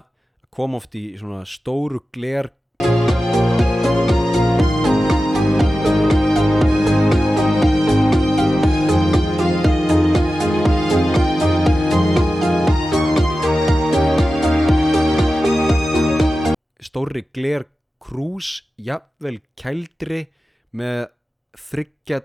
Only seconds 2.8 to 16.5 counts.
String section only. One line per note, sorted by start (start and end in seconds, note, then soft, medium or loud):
2.80 6.21 A#3 medium
2.80 5.40 F4 medium
2.80 4.61 G#4 medium
2.80 4.60 C#5 medium
4.60 8.63 G#3 medium
4.76 9.40 D#4 medium
4.98 8.63 G3 medium
5.47 10.25 C5 medium
8.63 12.67 F3 medium
8.70 13.36 F4 medium
9.25 12.67 G#4 medium
9.25 14.28 D#5 medium
12.66 16.55 D#3 medium
12.85 16.55 D#4 medium
13.24 16.55 G4 medium
13.38 16.55 C#5 medium